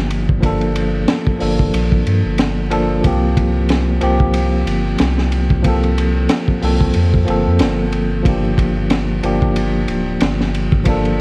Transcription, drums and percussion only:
0.10 ride
0.29 kick
0.43 kick, ride
0.61 ride
0.76 ride
1.08 snare, ride
1.27 kick
1.40 open hi-hat
1.59 kick
1.74 ride
1.92 kick
2.07 ride
2.38 snare, ride
2.71 ride
3.04 kick, ride
3.37 kick, ride
3.69 snare, ride
4.01 ride
4.20 kick
4.34 ride
4.67 ride
4.99 snare, ride
5.18 snare
5.32 ride
5.50 kick
5.64 kick, ride
5.83 ride
5.98 ride
6.29 snare, ride
6.48 kick
6.63 open hi-hat
6.81 kick
6.94 ride
7.14 kick
7.28 ride
7.59 snare, ride
7.92 ride
8.25 kick, ride
8.58 kick, ride
8.90 snare, ride
9.23 ride
9.42 kick
9.56 ride
9.88 ride
10.21 snare, ride
10.41 snare
10.54 ride
10.72 kick
10.85 kick, ride
11.05 ride

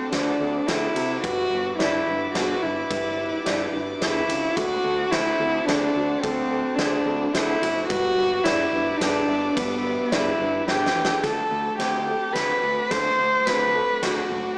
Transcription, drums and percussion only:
0.12 snare, ride
0.68 snare, ride
0.96 ride
1.24 kick, ride
1.80 snare, ride
2.35 snare, ride
2.91 kick, ride
3.46 snare, ride
4.02 snare, ride
4.29 ride
4.57 kick, ride
5.12 snare, ride
5.68 snare, ride
6.23 kick, ride
6.79 snare, ride
7.35 snare, ride
7.63 ride
7.90 kick, ride
8.45 snare, ride
9.01 snare, ride
9.57 kick, ride
10.12 snare, ride
10.68 snare
10.86 snare
11.05 snare
11.24 kick, snare, ride
11.80 snare, ride
12.35 snare, ride
12.91 kick, snare, ride
13.47 snare, ride
14.03 snare, ride

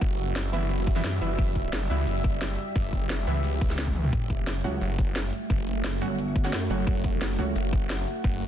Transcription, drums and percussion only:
0.01 kick, closed hi-hat
0.19 closed hi-hat
0.36 snare, closed hi-hat
0.53 closed hi-hat
0.70 closed hi-hat
0.87 kick, closed hi-hat
0.96 snare
1.04 snare, closed hi-hat
1.22 closed hi-hat
1.39 kick, closed hi-hat
1.56 kick, closed hi-hat
1.73 snare, closed hi-hat
1.90 closed hi-hat
2.07 closed hi-hat
2.24 kick, closed hi-hat
2.41 snare, closed hi-hat
2.59 closed hi-hat
2.76 kick, closed hi-hat
2.93 kick, closed hi-hat
3.10 snare, closed hi-hat
3.27 closed hi-hat
3.44 closed hi-hat
3.61 kick, closed hi-hat
3.70 snare
3.79 snare, closed hi-hat, high tom
3.87 kick, high tom
3.96 closed hi-hat, mid tom
4.04 mid tom
4.13 kick, closed hi-hat
4.30 kick, closed hi-hat
4.47 snare, closed hi-hat
4.64 closed hi-hat
4.81 closed hi-hat
4.99 kick, closed hi-hat
5.16 snare, closed hi-hat
5.33 closed hi-hat
5.50 kick, closed hi-hat
5.67 closed hi-hat
5.84 snare, closed hi-hat
6.02 closed hi-hat
6.19 closed hi-hat
6.36 kick, closed hi-hat
6.44 snare
6.53 snare, closed hi-hat
6.70 closed hi-hat
6.87 kick, closed hi-hat
7.04 kick, closed hi-hat
7.21 snare, closed hi-hat
7.39 closed hi-hat
7.56 closed hi-hat
7.73 kick, closed hi-hat
7.90 snare, closed hi-hat
8.07 closed hi-hat
8.24 kick, closed hi-hat
8.41 closed hi-hat

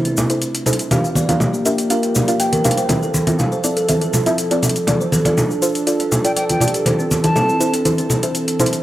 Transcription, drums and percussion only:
0.05 closed hi-hat, shaker
0.17 low conga, shaker
0.30 closed hi-hat, shaker
0.42 closed hi-hat, shaker
0.55 closed hi-hat, shaker
0.66 closed hi-hat, low conga, shaker
0.73 closed hi-hat
0.79 closed hi-hat, shaker
0.91 closed hi-hat, high conga, low conga, shaker
1.05 shaker
1.15 high conga, shaker
1.29 closed hi-hat, high conga, shaker
1.40 low conga, shaker
1.54 shaker
1.65 closed hi-hat, shaker
1.78 closed hi-hat, shaker
1.90 closed hi-hat, shaker
2.03 closed hi-hat, shaker
2.15 low conga, shaker
2.28 closed hi-hat, shaker
2.40 closed hi-hat, shaker
2.53 closed hi-hat, high conga, shaker
2.64 closed hi-hat, low conga, shaker
2.71 closed hi-hat
2.77 closed hi-hat, shaker
2.89 closed hi-hat, high conga, low conga, shaker
3.03 shaker
3.14 high conga, shaker
3.27 closed hi-hat, high conga, shaker
3.39 low conga, shaker
3.52 shaker
3.64 closed hi-hat, shaker
3.77 closed hi-hat, shaker
3.89 closed hi-hat, high conga, shaker
4.01 closed hi-hat, shaker
4.13 low conga, shaker
4.26 closed hi-hat, shaker
4.38 closed hi-hat, shaker
4.51 closed hi-hat, shaker
4.63 closed hi-hat, low conga, shaker
4.69 closed hi-hat
4.76 closed hi-hat, shaker
4.87 closed hi-hat, high conga, low conga, shaker
5.01 shaker
5.12 high conga, shaker
5.25 closed hi-hat, high conga, shaker
5.38 low conga, shaker
5.51 shaker
5.62 closed hi-hat, shaker
5.75 closed hi-hat, shaker
5.87 closed hi-hat, shaker
6.00 closed hi-hat, shaker
6.12 low conga, shaker
6.25 closed hi-hat, shaker
6.37 closed hi-hat, shaker
6.49 closed hi-hat, high conga, shaker
6.60 closed hi-hat, low conga, shaker
6.68 closed hi-hat
6.74 closed hi-hat, shaker
6.86 closed hi-hat, high conga, low conga, shaker
7.00 shaker
7.11 high conga, shaker
7.24 closed hi-hat, high conga, shaker
7.36 low conga, shaker
7.49 shaker
7.61 closed hi-hat, shaker
7.74 closed hi-hat, shaker
7.85 closed hi-hat, high conga, shaker
7.98 closed hi-hat, shaker
8.10 low conga, shaker
8.23 closed hi-hat, shaker
8.35 closed hi-hat, shaker
8.48 closed hi-hat, shaker
8.59 closed hi-hat, low conga, shaker
8.66 closed hi-hat
8.73 closed hi-hat, shaker

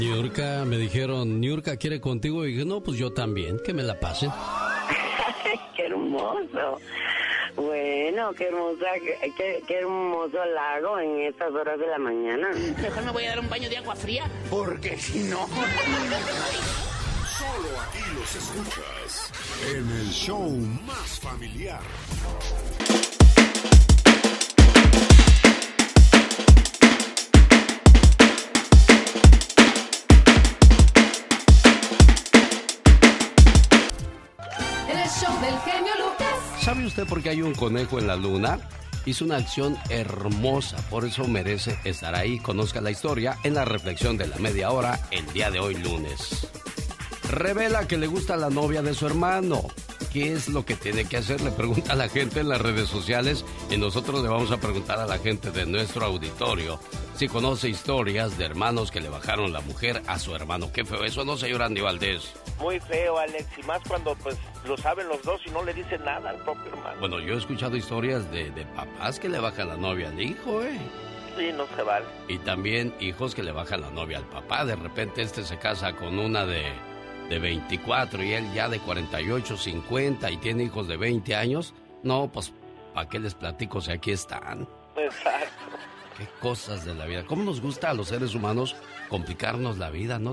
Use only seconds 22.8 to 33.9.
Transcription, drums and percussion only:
22.86 closed hi-hat
22.89 snare, closed hi-hat
22.94 snare, closed hi-hat
23.03 closed hi-hat
23.12 closed hi-hat
23.20 kick, closed hi-hat, open hi-hat
23.37 snare, closed hi-hat
23.55 snare, closed hi-hat
23.64 snare
23.72 kick, closed hi-hat
23.80 closed hi-hat
23.89 kick, closed hi-hat
23.98 closed hi-hat
24.06 snare, closed hi-hat
24.16 snare
24.24 snare, closed hi-hat
24.32 snare
24.41 closed hi-hat
24.50 closed hi-hat
24.58 kick, snare, closed hi-hat
24.67 snare
24.75 snare, closed hi-hat
24.84 kick
24.93 snare, closed hi-hat
24.97 snare, closed hi-hat
25.01 snare, closed hi-hat
25.09 kick, closed hi-hat, crash
25.19 snare
25.27 kick, closed hi-hat
25.36 closed hi-hat
25.44 snare, closed hi-hat
25.53 snare
25.62 closed hi-hat
25.79 snare, closed hi-hat
25.88 closed hi-hat
25.96 kick, closed hi-hat, open hi-hat
26.13 snare, closed hi-hat
26.31 snare, closed hi-hat
26.39 snare
26.48 kick, closed hi-hat
26.57 snare, closed hi-hat
26.65 closed hi-hat
26.74 closed hi-hat
26.82 snare, closed hi-hat
26.90 snare
27.00 snare, closed hi-hat
27.17 closed hi-hat
27.34 kick, snare, closed hi-hat
27.51 snare, closed hi-hat
27.69 snare, closed hi-hat
27.86 kick, closed hi-hat
27.94 snare
28.03 kick, closed hi-hat
28.12 closed hi-hat
28.20 snare, closed hi-hat
28.30 snare
28.38 closed hi-hat
28.55 snare, closed hi-hat
28.64 closed hi-hat
28.72 kick, closed hi-hat, open hi-hat
28.89 snare, closed hi-hat
29.06 snare, closed hi-hat
29.15 snare
29.24 kick, closed hi-hat
29.32 snare, closed hi-hat
29.41 closed hi-hat
29.49 closed hi-hat
29.58 snare, closed hi-hat
29.67 snare
29.76 snare, closed hi-hat
29.93 closed hi-hat
30.10 kick, snare, closed hi-hat
30.27 snare, closed hi-hat
30.36 kick
30.45 snare, closed hi-hat
30.62 kick, closed hi-hat
30.70 snare
30.79 kick, closed hi-hat
30.88 closed hi-hat
30.96 snare, closed hi-hat
31.05 snare
31.14 closed hi-hat
31.31 snare, closed hi-hat
31.39 closed hi-hat
31.48 kick, closed hi-hat, open hi-hat
31.64 snare, closed hi-hat
31.82 snare, closed hi-hat
31.91 snare
32.00 kick, closed hi-hat
32.08 snare, closed hi-hat
32.16 closed hi-hat
32.26 closed hi-hat
32.34 snare, closed hi-hat
32.43 snare
32.51 snare, closed hi-hat
32.69 closed hi-hat
32.86 kick, snare, closed hi-hat
33.02 snare, closed hi-hat
33.20 snare, closed hi-hat
33.38 kick, closed hi-hat
33.46 snare
33.55 kick, closed hi-hat
33.64 closed hi-hat
33.72 snare, closed hi-hat
33.81 snare

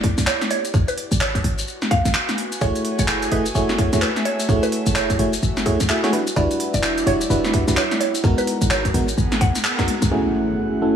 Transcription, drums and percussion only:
0.04 kick, open hi-hat
0.18 snare, closed hi-hat, shaker
0.27 clap, shaker
0.41 snare, closed hi-hat, shaker
0.51 open hi-hat
0.65 closed hi-hat, shaker
0.74 kick, shaker
0.88 closed hi-hat, shaker
0.98 open hi-hat
1.12 closed hi-hat, shaker
1.21 clap, shaker
1.35 kick, closed hi-hat, shaker
1.44 open hi-hat
1.59 open hi-hat, shaker
1.68 shaker
1.82 snare, shaker
1.91 kick, open hi-hat
2.05 snare, closed hi-hat, shaker
2.15 clap, shaker
2.29 snare, closed hi-hat, shaker
2.38 open hi-hat
2.52 closed hi-hat, shaker
2.61 kick, shaker
2.76 closed hi-hat, shaker
2.85 open hi-hat
2.99 closed hi-hat, shaker
3.08 clap, shaker
3.22 closed hi-hat, shaker
3.32 open hi-hat
3.46 closed hi-hat, shaker
3.55 shaker
3.69 snare, shaker
3.78 kick, open hi-hat
3.93 snare, closed hi-hat, shaker
4.02 clap, shaker
4.16 snare, closed hi-hat, shaker
4.25 open hi-hat
4.40 closed hi-hat, shaker
4.49 kick, shaker
4.63 closed hi-hat, shaker
4.72 open hi-hat
4.86 closed hi-hat, shaker
4.96 clap, shaker
5.10 kick, closed hi-hat, shaker
5.19 open hi-hat
5.33 open hi-hat, shaker
5.43 shaker
5.57 snare, shaker
5.66 kick, open hi-hat
5.80 snare, closed hi-hat, shaker
5.90 clap, shaker
6.04 snare, closed hi-hat, shaker
6.13 open hi-hat
6.27 closed hi-hat, shaker
6.36 kick, shaker
6.51 closed hi-hat, shaker
6.60 open hi-hat
6.74 closed hi-hat, shaker
6.83 clap, shaker
6.98 closed hi-hat, shaker
7.07 open hi-hat
7.21 closed hi-hat, shaker
7.30 shaker
7.45 snare, shaker
7.54 kick, open hi-hat
7.68 snare, closed hi-hat, shaker
7.77 clap, shaker
7.91 snare, closed hi-hat, shaker
8.01 open hi-hat
8.15 closed hi-hat, shaker
8.24 kick, shaker
8.38 closed hi-hat, shaker
8.47 open hi-hat
8.62 closed hi-hat, shaker
8.71 clap, shaker
8.85 kick, closed hi-hat, shaker
8.94 open hi-hat
9.08 open hi-hat, shaker
9.18 shaker
9.32 snare, closed hi-hat, shaker
9.41 kick, open hi-hat
9.55 snare, closed hi-hat, shaker
9.65 clap, shaker
9.79 kick, snare, closed hi-hat, shaker
9.88 open hi-hat
10.02 closed hi-hat, shaker
10.49 closed hi-hat
10.72 closed hi-hat

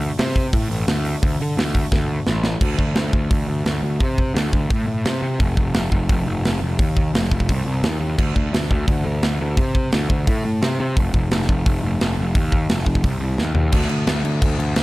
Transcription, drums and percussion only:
0.01 open hi-hat
0.19 snare, open hi-hat
0.29 snare
0.36 kick, open hi-hat
0.53 kick, open hi-hat
0.71 open hi-hat
0.88 snare, open hi-hat
1.05 open hi-hat
1.23 kick, open hi-hat
1.41 open hi-hat
1.58 snare, open hi-hat
1.68 snare
1.75 kick, open hi-hat
1.92 kick, snare
2.27 snare
2.44 snare
2.61 kick, crash
2.79 kick
2.95 snare, open hi-hat
3.13 kick
3.31 kick, open hi-hat
3.66 snare, open hi-hat
4.00 kick, open hi-hat
4.18 kick
4.36 snare, open hi-hat
4.53 kick
4.70 kick, open hi-hat
5.05 snare, open hi-hat
5.40 kick, open hi-hat
5.57 kick
5.74 snare, open hi-hat
5.92 kick
6.09 kick, open hi-hat
6.45 snare, open hi-hat
6.79 kick, open hi-hat
6.97 kick
7.15 snare, open hi-hat
7.24 snare
7.31 kick
7.40 kick
7.49 kick, open hi-hat
7.83 snare, open hi-hat
8.19 kick, crash
8.36 kick
8.54 snare, open hi-hat
8.63 snare
8.71 kick
8.88 kick, open hi-hat
9.23 snare, open hi-hat
9.57 kick, open hi-hat
9.75 kick
9.92 snare, open hi-hat
10.10 kick
10.27 kick, open hi-hat
10.62 snare, open hi-hat
10.97 kick, open hi-hat
11.14 kick
11.31 snare, open hi-hat
11.42 snare
11.49 kick
11.66 kick, open hi-hat
12.01 snare, open hi-hat
12.35 kick, open hi-hat
12.52 kick
12.69 snare, open hi-hat
12.78 snare
12.86 kick
12.95 kick
13.04 kick, open hi-hat
13.38 snare
13.55 floor tom
13.72 kick, crash
13.82 snare
13.89 crash
14.07 snare, crash
14.25 crash
14.42 kick, crash
14.60 crash
14.76 snare, crash

